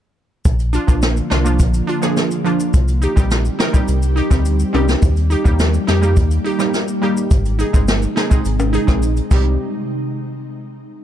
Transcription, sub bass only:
0.45 0.78 A#1 loud
0.88 1.21 A#1 medium
1.31 1.61 C2 medium
1.60 1.82 A#1 loud
2.74 3.07 C2 loud
3.17 3.50 A#1 medium
3.88 4.21 C2 loud
4.31 4.64 D2 loud
4.74 4.96 C2 medium
5.03 5.36 D#2 loud
5.45 5.79 D#2 loud
5.88 6.18 F2 loud
6.17 6.39 D#2 loud
7.31 7.64 G#1 loud
7.74 8.07 G1 medium
8.45 8.78 G#1 loud
8.88 9.21 A#1 medium
9.31 9.58 C2 loud

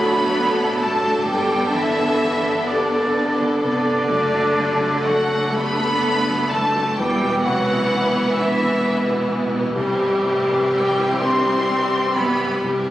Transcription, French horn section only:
0.00 1.25 A3 medium
0.00 1.25 F#4 medium
1.28 4.04 B3 medium
1.28 6.78 A4 medium
4.08 6.78 A3 medium
6.95 9.69 E3 medium
6.95 9.73 B4 medium
9.74 12.57 G3 medium
9.74 12.61 G4 medium
12.62 12.90 G3 medium
12.62 12.90 G4 medium

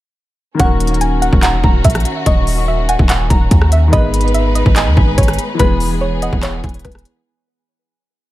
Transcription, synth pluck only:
0.60 0.99 F#5 loud
1.01 1.18 G#5 medium
1.22 1.39 F#5 medium
1.43 1.82 F#5 medium
1.85 2.24 E5 medium
2.27 2.66 D#5 loud
2.68 2.85 E5 medium
2.89 3.06 F#5 medium
3.10 3.68 F#5 loud
3.72 3.89 E5 medium
3.93 4.32 D#5 loud
4.34 4.51 E5 medium
4.55 4.72 D#5 medium
4.76 5.15 D#5 medium
5.18 5.57 C#5 medium
5.60 5.99 B4 loud
6.01 6.18 C#5 medium
6.22 6.39 D#5 medium
6.43 6.82 C#5 medium
6.85 7.24 B4 medium

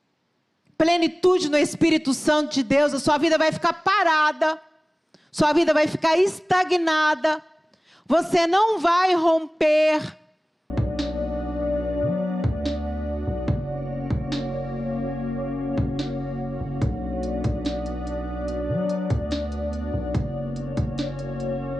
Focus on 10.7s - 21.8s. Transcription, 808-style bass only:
10.77 12.04 B1 loud
12.02 12.42 F#3 medium
12.44 13.24 D2 loud
13.27 13.47 B1 loud
13.48 14.08 F#1 loud
14.11 15.73 F#1 loud
15.77 16.57 F#1 loud
16.61 16.81 F#1 loud
16.82 17.41 B1 loud
17.44 18.70 B1 loud
18.69 19.09 F#3 loud
19.11 19.91 D2 loud
19.94 20.14 B1 loud
20.15 20.75 F#1 loud
20.77 21.80 F#1 loud

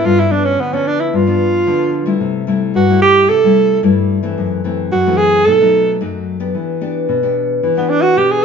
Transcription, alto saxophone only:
0.06 0.21 F4 medium
0.19 0.33 E4 medium
0.32 0.46 D4 medium
0.44 0.62 C#4 medium
0.61 0.75 B3 medium
0.74 0.89 C#4 medium
0.87 1.02 D4 medium
1.00 1.18 E4 medium
1.16 2.23 F4 medium
2.76 3.01 F#4 medium
3.02 3.30 G4 loud
3.29 3.84 A4 medium
4.92 5.18 F#4 medium
5.17 5.47 G#4 loud
5.45 6.00 A4 medium
7.77 7.91 B3 medium
7.89 8.04 D4 medium
8.02 8.19 F#4 medium
8.17 8.33 G4 medium
8.31 8.45 G#4 medium

